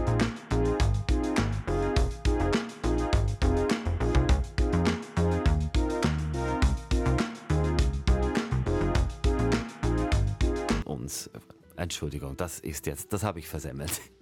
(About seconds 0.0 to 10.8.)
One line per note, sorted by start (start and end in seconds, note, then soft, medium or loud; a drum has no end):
0.00 0.21 C4 medium
0.00 0.21 D#4 medium
0.00 0.21 F4 medium
0.00 0.21 G#4 medium
0.07 0.28 A#1 medium
0.07 closed hi-hat medium
0.21 snare loud
0.21 clap medium
0.36 closed hi-hat medium
0.50 0.72 A#1 loud
0.50 0.79 C4 medium
0.50 0.79 D#4 medium
0.50 0.79 F4 medium
0.50 0.79 G#4 loud
0.50 closed hi-hat medium
0.65 closed hi-hat medium
0.80 1.01 G#1 medium
0.80 kick loud
0.80 closed hi-hat medium
0.94 closed hi-hat soft
1.09 1.37 C4 medium
1.09 1.37 D#4 medium
1.09 1.37 F4 medium
1.09 1.37 G#4 medium
1.09 kick medium
1.09 closed hi-hat medium
1.24 closed hi-hat medium
1.37 1.59 G#1 loud
1.37 snare loud
1.37 clap loud
1.52 closed hi-hat medium
1.67 1.88 F#1 medium
1.67 1.95 C4 medium
1.67 1.95 D#4 medium
1.67 1.96 F4 loud
1.67 1.96 G#4 loud
1.67 open hi-hat medium
1.82 closed hi-hat soft
1.96 2.07 F1 loud
1.96 kick loud
1.96 closed hi-hat loud
2.11 closed hi-hat soft
2.25 2.54 C4 medium
2.25 2.54 D#4 medium
2.25 2.54 F4 medium
2.25 2.54 G#4 loud
2.25 kick loud
2.25 closed hi-hat medium
2.40 2.51 F1 medium
2.40 closed hi-hat medium
2.54 snare loud
2.54 clap medium
2.69 closed hi-hat medium
2.84 3.05 A#1 medium
2.84 3.12 C4 medium
2.84 3.12 D#4 medium
2.84 3.12 F4 medium
2.84 3.12 G#4 loud
2.84 closed hi-hat medium
2.98 closed hi-hat medium
3.13 3.34 G#1 loud
3.13 kick loud
3.13 closed hi-hat medium
3.28 closed hi-hat soft
3.42 3.63 F1 loud
3.42 3.70 C4 medium
3.42 3.70 D#4 medium
3.42 3.70 F4 medium
3.42 3.71 G#4 loud
3.42 kick medium
3.42 closed hi-hat medium
3.57 closed hi-hat medium
3.70 snare loud
3.70 clap loud
3.85 3.96 F1 medium
3.85 closed hi-hat soft
4.00 4.11 A#1 medium
4.00 4.28 C4 medium
4.00 4.28 D#4 medium
4.00 4.29 F4 medium
4.00 4.29 G#4 loud
4.00 open hi-hat medium
4.15 4.25 C2 medium
4.15 kick medium
4.15 closed hi-hat soft
4.29 4.40 C#2 loud
4.29 kick loud
4.29 closed hi-hat medium
4.44 closed hi-hat soft
4.58 4.86 C4 medium
4.58 4.87 D#4 medium
4.58 4.87 F4 medium
4.58 4.87 G#4 medium
4.58 kick medium
4.58 closed hi-hat medium
4.73 4.94 F2 medium
4.73 closed hi-hat medium
4.86 snare loud
4.86 clap medium
5.02 closed hi-hat medium
5.17 5.38 F2 medium
5.17 5.45 C4 medium
5.17 5.45 D#4 medium
5.17 5.45 F4 medium
5.17 5.45 G#4 loud
5.17 closed hi-hat medium
5.31 closed hi-hat medium
5.46 5.67 D#2 loud
5.46 kick loud
5.46 closed hi-hat medium
5.60 closed hi-hat soft
5.75 6.03 C4 medium
5.75 6.03 D#4 medium
5.75 6.03 F4 medium
5.75 6.03 A#4 medium
5.75 kick medium
5.75 closed hi-hat medium
5.90 closed hi-hat medium
6.04 6.35 D#2 medium
6.04 snare loud
6.04 clap loud
6.18 closed hi-hat medium
6.33 6.54 C2 medium
6.33 6.61 C4 loud
6.33 6.61 D#4 medium
6.33 6.61 F4 medium
6.33 6.62 A#4 loud
6.33 open hi-hat medium
6.48 closed hi-hat soft
6.62 6.73 C#2 loud
6.62 kick loud
6.62 closed hi-hat loud
6.77 closed hi-hat soft
6.91 7.19 C4 medium
6.91 7.19 D#4 medium
6.91 7.20 F4 medium
6.91 7.20 A#4 loud
6.91 kick medium
6.91 closed hi-hat medium
7.06 7.16 C2 medium
7.06 closed hi-hat medium
7.19 snare loud
7.19 clap medium
7.35 closed hi-hat medium
7.49 7.80 D#2 loud
7.49 7.78 C4 loud
7.49 7.78 D#4 medium
7.49 7.78 F4 medium
7.49 7.78 G#4 medium
7.49 closed hi-hat medium
7.64 closed hi-hat medium
7.79 8.00 C#2 loud
7.79 kick loud
7.79 closed hi-hat medium
7.93 closed hi-hat soft
8.07 8.29 C2 loud
8.07 8.36 C4 loud
8.07 8.36 D#4 medium
8.07 8.36 F4 medium
8.07 8.36 G#4 loud
8.07 kick loud
8.07 closed hi-hat medium
8.23 closed hi-hat medium
8.36 snare loud
8.36 clap loud
8.51 8.62 C2 medium
8.51 closed hi-hat soft
8.65 8.77 F1 medium
8.65 8.94 C4 loud
8.65 8.94 D#4 medium
8.65 8.94 F4 medium
8.65 8.94 G#4 loud
8.65 open hi-hat medium
8.81 8.91 F#1 loud
8.81 closed hi-hat soft
8.95 9.06 F1 loud
8.95 kick loud
8.95 closed hi-hat loud
9.10 closed hi-hat soft
9.24 9.52 C4 medium
9.24 9.52 D#4 medium
9.24 9.53 F4 medium
9.24 9.53 G#4 loud
9.24 kick loud
9.24 closed hi-hat medium
9.39 9.60 A#1 medium
9.39 closed hi-hat medium
9.53 snare loud
9.53 clap medium
9.69 closed hi-hat medium
9.83 10.04 A#1 medium
9.83 10.11 C4 loud
9.83 10.11 D#4 medium
9.83 10.11 F4 medium
9.83 10.11 G#4 loud
9.83 closed hi-hat medium
9.98 closed hi-hat medium
10.12 10.33 G#1 medium
10.12 kick loud
10.12 closed hi-hat medium
10.27 closed hi-hat soft
10.41 10.69 C4 medium
10.41 10.69 D#4 medium
10.41 10.70 F4 medium
10.41 10.70 G#4 medium
10.41 kick medium
10.41 closed hi-hat medium
10.56 closed hi-hat medium
10.70 10.82 G#1 medium
10.70 snare loud
10.70 clap loud